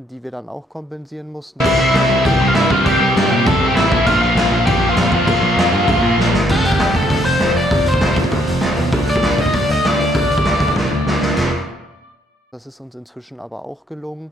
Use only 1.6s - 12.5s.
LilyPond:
<<
  \new Staff \with { instrumentName = "Lead electric guitar" } { \time 4/4 \key f \major \tempo 4 = 197 <e' e''>8 <e' e''>4. <g' g''>8. <f' f''>16 <e' e''>8 <f' f''>8 | <g' g''>8 <g' g''>4 <g' g''>8 <a' a''>8. <g' g''>16 <e' e''>8 <e' e''>8 | <f' f''>8 <f' f''>4. <g' g''>8. <f' f''>8. <f' f''>8~ | <f' f''>2. r4 |
a'8 g'4 a'4 c''4 d''8~ | d''8 c''4 r2 r8 | r8 d''4 ees''8 d''8 ees''8 d''4~ | d''2 r2 |
r1 | }
  \new Staff \with { instrumentName = "Distorted electric guitar" } { \clef bass \time 4/4 \key f \major <c g c'>4 <c g c'>2~ <c g c'>8 <c g c'>8~ | <c g c'>4 <c g c'>2~ <c g c'>8 <bes, f bes>8~ | <bes, f bes>4 <bes, f bes>2~ <bes, f bes>8 <bes, f bes>8~ | <bes, f bes>4 <bes, f bes>2~ <bes, f bes>8 r8 |
r1 | r1 | r1 | r1 |
r1 | }
  \new Staff \with { instrumentName = "Distorted electric guitar" } { \clef bass \time 4/4 \key f \major <c g c'>2.~ <c g c'>8 <c g c'>8~ | <c g c'>2.~ <c g c'>8 <bes, f bes>8~ | <bes, f bes>2.~ <bes, f bes>8 <bes, f bes>8~ | <bes, f bes>2.~ <bes, f bes>8 r8 |
<f, c f>4. <f, c f>2~ <f, c f>8 | <f, c f>4. <f, c f>2~ <f, c f>8 | <d a d'>4. <d a d'>2~ <d a d'>8 | <d a d'>4. <d a d'>2~ <d a d'>8 |
<f, c f>8 r2. r8 | }
  \new Staff \with { instrumentName = "Distorted electric guitar" } { \clef bass \time 4/4 \key f \major <c g c'>2 <c g c'>8 <c g c'>4 <c g c'>8~ | <c g c'>2 <c g c'>8 <c g c'>4 <bes, f bes>8~ | <bes, f bes>2 <bes, f bes>8 <bes, f bes>4 <bes, f bes>8~ | <bes, f bes>2 <bes, f bes>8 <bes, f bes>4 r8 |
<f, c f>1 | <f, c f>1 | <d a d'>1 | <d a d'>1 |
<f, c f>8 r2. r8 | }
  \new Staff \with { instrumentName = "Picked electric bass" } { \clef bass \time 4/4 \key f \major c,4 c,8 c,8 c,8 c,8 g,4 | c,8 c,8 g,8 bes,8 f,8 c8 a,,8 bes,,8 | bes,,4 bes,,8 bes,,8 bes,,8 bes,,8 f,4 | bes,,8 bes,,8 f,8 g,8 d,8 bes,8 bes,,8 g,,8 |
f,,8 f,,8 f,,8 f,,8 d,8 f,,8 f,,8 f,,8 | f,,8 f,,8 f,,8 f,,8 d,8 f,,8 f,,8 e,8 | d,8 d,8 d,8 d,8 c,8 d,8 d,8 d,8 | d,8 d,8 d,8 d,8 c,8 d,8 d,8 d,8 |
f,,8 r2. r8 | }
  \new DrumStaff \with { instrumentName = "Drums" } \drummode { \time 4/4 <cymc bd>4 <cymc sn>4 <cymc bd>4 <cymc sn>8 bd8 | <cymc bd>4 <cymc sn>4 <cymc bd>4 <cymc sn>8 bd8 | <cymc bd>4 <cymc sn>4 <cymc bd>4 <cymc sn>8 bd8 | <cymc bd>4 <cymc sn>4 <cymc bd>4 sn8 sn8 |
<cymc bd>8 hho16 bd16 <hho sn>8 <hho bd>16 bd16 <hho bd>8 hho8 <hho sn>8 hho8 | <hho bd>8 hho16 bd16 <hho sn>8 <hho bd>16 bd16 <hho bd>8 hho8 <hho sn>8 hho8 | <hho bd>8 hho16 bd16 <hho sn>8 <hho bd>16 bd16 <hho bd>8 hho8 <hho sn>8 hho8 | <hho bd>8 hho16 bd16 <hho sn>8 <hho bd>16 bd16 <bd sn>4 sn8 sn8 |
<cymc sn>4 r4 r4 r4 | }
>>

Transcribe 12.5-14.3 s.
Das ist uns inzwischen aber auch gelungen.